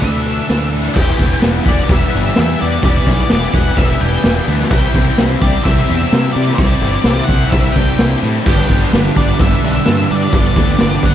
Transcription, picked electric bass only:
0.02 D2
0.50 D2
0.96 E1
1.19 E1
1.44 E1
1.66 E1
1.89 E1
2.15 G1
2.38 E2
2.62 E2
2.83 E1
3.07 B1
3.31 E1
3.54 E1
3.77 E1
4.01 E1
4.24 E1
4.48 D2
4.71 C2
4.95 C2
5.19 C2
5.42 C2
5.66 C2
5.89 E2
6.13 C3
6.36 C3
6.59 C2
6.82 G1
7.05 C2
7.29 C2
7.52 C2
7.76 C2
7.99 C2
8.23 A2
8.46 G1
8.70 G1
8.93 G1
9.17 G1
9.40 G1
9.64 B1
9.88 G2
10.11 G2
10.34 G1
10.57 D2
10.81 G1
11.03 G1

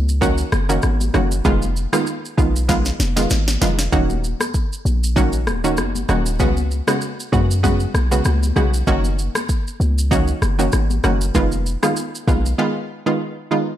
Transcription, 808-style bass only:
Already playing: C#2
0.52 F#1
0.83 G#1
1.14 F#1
1.45 F1
2.38 B1
3.00 F1
3.31 G#1
3.62 F1
3.93 D#1
4.85 A#1
5.47 D#1
5.78 F#1
6.09 D#1
6.40 C#2
7.33 F#2
7.94 B1
8.25 C#2
8.56 B1
8.87 F#1
9.80 C#2
10.42 F#1
10.73 G#1
11.04 F#1
11.35 F1
12.28 B1

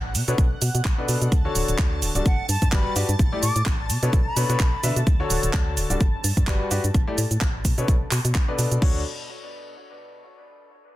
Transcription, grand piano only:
0.28 B2 D4 A4 B4 C#5
0.98 B2 D4 A4 B4 D5
1.45 D3 D4 F#4 A4 C#5
2.15 G3 D4 F#4 A4 D5
2.72 G3 F#4 G4 B4 D5
2.96 F#4 G4 B4 D5
3.32 A3 E4 G4 A4 D5
4.03 B2 D4 A4 B4 C#5
4.37 B2 D4 A4 B4 C#5
4.50 B2 D4 A4 B4 C#5
4.83 D3 D4 A4 B4 E5
5.20 D3 D4 F#4 A4 C#5
5.90 G3 D4 F#4 A4 D5
6.48 G3 F#4 G4 B4 D5
6.71 F#4 G4 B4 D5
7.07 A3 E4 G4 A4 D5
7.78 B2 D4 A4 B4 C#5
8.48 B2 D4 A4 B4 D5
8.82 D4 F#4 A4 C#5

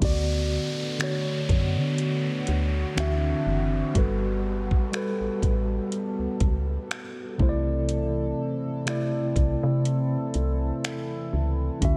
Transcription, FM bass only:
0.02 D2
1.49 F#2
1.76 D3
2.48 D2
2.97 D2
3.46 F#1
3.95 G1
5.21 A1
5.43 A1
6.19 C#2
6.41 C#2
7.40 C2
9.36 C2
9.63 C3
10.35 C2
11.33 C#2
11.82 D2

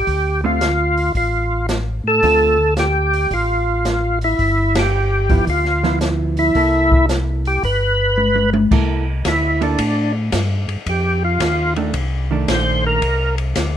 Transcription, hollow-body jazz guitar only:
0.44 D3 A3 C4 F4
2.23 D3 A3 C4 F4
5.30 F3 B3 E4
5.84 F3 B3 E4
6.56 A#3 E4 A4
8.72 A#3 E4 A4
9.61 A#3 E4 A4
11.77 D#3 A3 D4
12.31 D#3 A3 D4

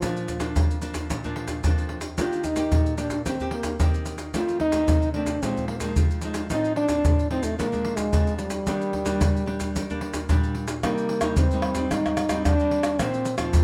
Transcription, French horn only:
Already playing: F3
2.18 F4
2.45 D#4
2.98 D4
3.26 C4
3.53 A#3
4.36 F4
4.61 D#4
5.13 D4
5.42 C4
5.68 A#3
5.76 A#3 C4
6.51 D#4
6.77 D4
7.31 C4
7.43 A3
7.59 A#3
7.96 G#3
8.38 G3
10.84 A#3
11.38 C4
11.92 D#4
12.46 D4
13.00 C4
13.38 F3

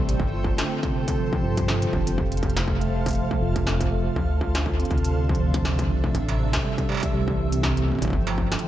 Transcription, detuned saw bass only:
0.09 A1
0.20 G1
1.43 G2
1.93 F1
3.42 F1
4.16 D2
4.91 D2
5.40 D2
5.90 C2
6.15 A1
7.14 C2
8.02 A1
8.13 G1

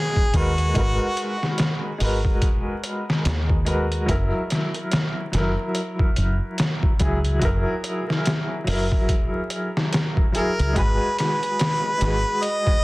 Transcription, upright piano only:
Already playing: G#3 B3 F#4 G#4
0.33 G#3 F#4 A#4 B4
0.74 G#3 F#4 A#4
0.79 B4
1.98 G#3 F#4 A#4
2.03 B4
3.65 G#3 F#4 A#4 B4
4.06 F#3 E4
4.11 A#4
5.32 F#3 E4
5.37 A#4
6.99 F#3 E4 G#4
7.39 F#3 E4
7.45 A#4
8.64 F#3 E4
8.69 A#4
10.32 F#3 E4 G#4
10.73 G#3 F#4 G#4
10.78 B4
11.98 G#3 F#4 G#4
12.03 B4

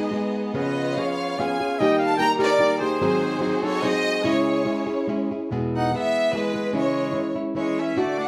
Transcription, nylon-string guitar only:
Already playing: G#3 B3 D#4 G#4
0.11 G#3 B3 D#4 G#4
0.54 C#3 F3 B3 C#4 G#4
0.97 F3 B3 C#4 G#4
1.38 F3 B3 C#4 G#4
1.61 B3 C#4 G#4
1.81 D#3 G3 A#3 D#4 G4
2.19 G3 A#3 D#4 G4
2.39 A#3 D#4 G4
2.59 G3 A#3 D#4 G4
2.81 A#3 D#4 G4
3.02 G#2 D#3 F#3 C4 D#4 G#4
3.39 F#3 C4 D#4 G#4
3.63 F#3 C4 D#4 G#4
3.83 F#3 C4 D#4 G#4
4.24 C#3 G#3 C#4 E4 G#4
4.65 G#3 C#4 E4 G#4
4.87 C#4 E4 G#4
5.08 G#3 C#4 E4 G#4
5.31 C#4 E4 G#4
5.51 E2 B2 E3 G#3 B3 G#4
5.92 E3 G#3 B3 G#4
6.32 E3 G#3 B3 G#4
6.54 E3 G#3 B3 G#4
6.73 C#3 E3 G#3 C#4 E4
7.13 E3 G#3 C#4 E4
7.36 G#3 C#4 E4
7.55 E3 G#3 C#4 E4
7.96 D3 A3 D4 F#4

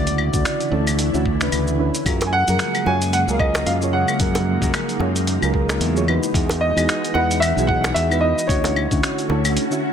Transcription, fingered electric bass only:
Already playing: D2
0.34 D2
0.72 D2
1.14 D2
1.52 D2
2.06 F#2
2.48 F#2
2.86 F#2
3.27 C#2
3.66 F#2
4.20 F#2
4.62 F#2
4.99 F#2
5.42 C#2
5.80 E2
6.34 E2
6.76 E2
7.15 E2
7.57 B1
7.95 E2
8.49 D2
8.91 D2
9.29 D2

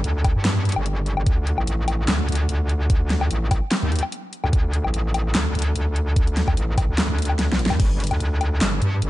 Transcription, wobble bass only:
0.04 D2
0.35 G2
0.76 G1
1.17 G1
1.26 D2
1.58 A1
1.67 A1
2.08 D2
2.28 D2
2.49 D2
3.31 A1
3.82 D#2
4.44 D2
4.53 D2
4.85 A1
4.94 A1
5.35 D2
5.55 D2
5.76 D2
6.57 A1
6.89 D2
7.09 D2
7.70 D#2
7.80 G1
8.11 D2
8.20 D2
8.61 G1
8.82 G2
9.02 G1

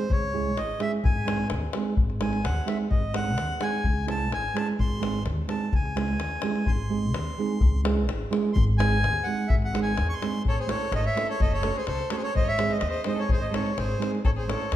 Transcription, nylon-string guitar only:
0.33 G#3 C#4 E4 G#4
0.79 G#3 C#4 E4 G#4
1.25 G#3 C4 D#4 G#4
1.74 G#3 C4 D#4 G#4
2.20 G#3 C4 D#4 G#4
2.65 G#3 C4 D#4 G#4
3.13 G#3 C4 D#4 G#4
3.59 G#3 C4 D#4 G#4
4.06 G#3 C#4 E4 G#4
4.53 G#3 C#4 E4 G#4
5.00 G#3 C4 D#4 G#4
5.47 G#3 C4 D#4 G#4
5.96 G#3 C#4 E4 G#4
6.43 G#3 C#4 E4 G#4
6.89 G#3 C4 D#4 G#4
7.38 G#3 C4 D#4 G#4
7.84 G#3 C#4 E4 G#4
8.31 G#3 C#4 E4 G#4
8.78 G#3 C4 D#4 G#4
9.26 G#3 C4 D#4 G#4
9.73 G#3 C4 D#4 G#4
10.21 G#3 C4 D#4 G#4
10.67 A3 C#4 E4 A4
11.15 A3 C#4 E4 A4
11.61 A3 C#4 F#4 A4
12.10 A3 C#4 F#4 A4
12.58 G#3 C4 D#4 G#4
13.05 G#3 C4 D#4 G#4
13.51 G#3 C4 D#4 G#4
13.98 G#3 C4 D#4 G#4
14.48 A3 C#4 E4 A4

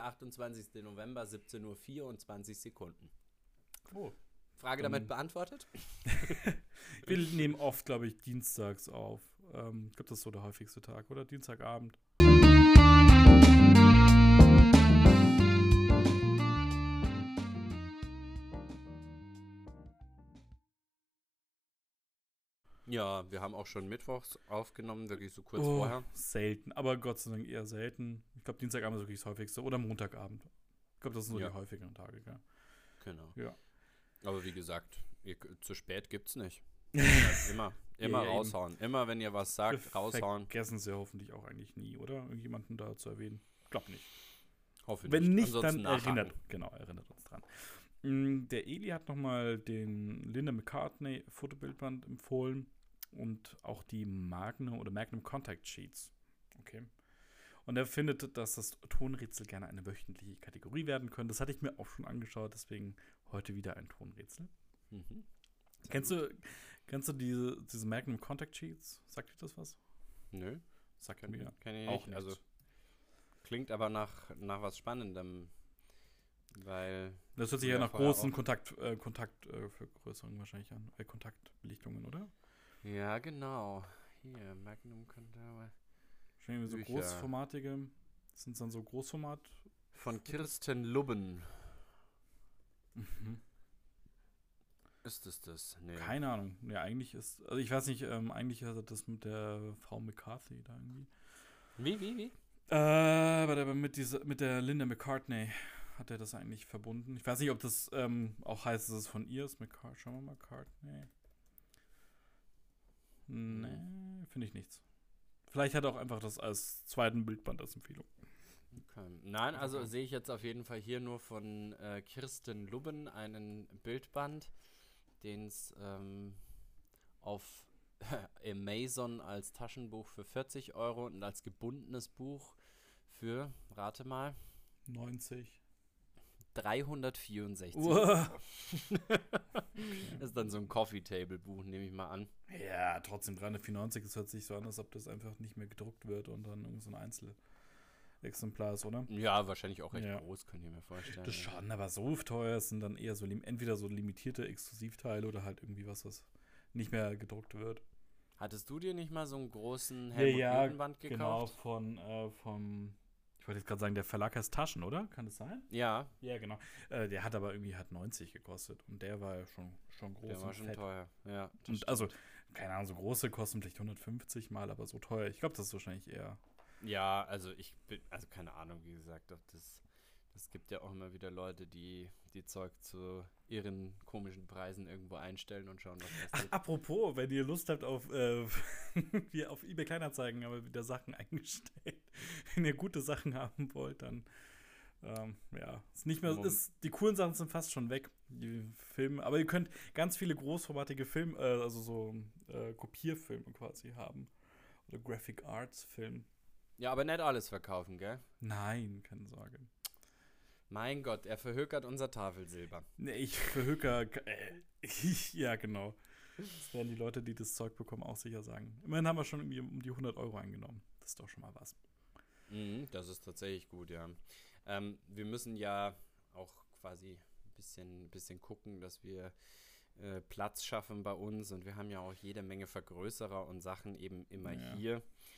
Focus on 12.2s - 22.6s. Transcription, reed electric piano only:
12.26 D#3 F3 G3 A#3 D4
12.59 A#3 C4
13.25 D#3 F3 G3 A#3 D4
13.58 D#3 F3 G3 A#3 D4
14.07 A#3 D4
14.39 D#3 F3 G3 A#3 C4
14.89 D#3 F3 G3 A#3 D#4
15.05 A#2 F3 G3 A3 D4
15.89 A#2 F3 G3 A3 D4
16.21 A#2 F3 G3 A3 F4
16.69 A3 F4
17.02 A#2 F3 G3 A3 D4
17.36 A3 F4
17.54 A#2 F3 G3 A3 F4
17.87 A3 D4
18.52 D#3 F3 G3 A#3 D4
18.86 D#3 F3 G3 A#3 D5
19.34 A#3 D#4
19.66 D#3 F3 G3 A#3 D4 D#5
19.99 A#3 D4 G5
20.18 D#3 F3 G3 A#3 D4 A5
20.51 A#3 D4

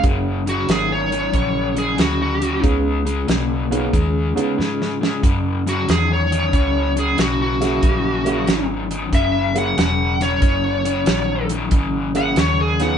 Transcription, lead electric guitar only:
0.49 F#4
0.71 G#4
0.92 C#5
1.78 G#4
2.01 F#4
2.22 F#4
5.69 F#4
5.90 G#4
6.13 C#5
6.99 G#4
7.20 F#4
7.42 F#4
9.15 E5
9.58 F#5
9.79 F#5
10.22 C#5
12.17 F#5
12.39 C#5
12.61 G#4
12.83 F#5

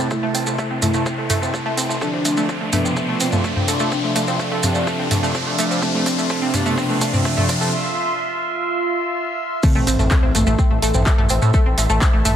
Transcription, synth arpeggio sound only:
0.00 C4
0.11 A3
0.23 A3
0.35 C4
0.47 A3
0.59 A3
0.71 C4
0.82 A3
0.94 A3
1.06 C4
1.18 A3
1.30 A3
1.42 C4
1.54 A3
1.66 A3
1.78 C4
1.90 A3
2.01 A3
2.14 C4
2.25 A3
2.37 A3
2.49 C4
2.61 A3
2.73 A3
2.85 C4
2.97 A3
3.09 A3
3.20 C4
3.33 A3
3.44 A3
3.56 C4
3.68 A3
3.80 A3
3.92 C4
4.04 A3
4.16 A3
4.28 C4
4.40 A3
4.52 A3
4.63 C4
4.75 A3
4.87 A3
4.99 C4
5.11 A3
5.23 A3
5.35 C4
5.47 A3
5.59 A3
5.71 C4
5.83 A3
5.94 A3
6.06 C4
6.18 A3
6.30 A3
6.42 C4
6.54 A3
6.66 A3
6.78 C4
6.90 A3
7.01 A3
7.13 C4
7.25 A3
7.37 A3
7.49 C4
7.61 A3
9.63 A3 A4
9.75 A3 A4
9.87 C4 C5
9.99 A3 A4
10.11 A3 A4
10.23 C4 C5
10.35 A3 A4
10.47 A3 A4
10.59 C4 C5
10.71 A3 A4
10.82 A3 A4
10.94 C4 C5
11.06 A3 A4
11.18 A3 A4
11.30 C4 C5
11.42 A3 A4
11.54 A3 A4
11.66 C4 C5
11.78 A3 A4
11.90 A3 A4
12.01 C4 C5
12.13 A3 A4
12.25 A3 A4

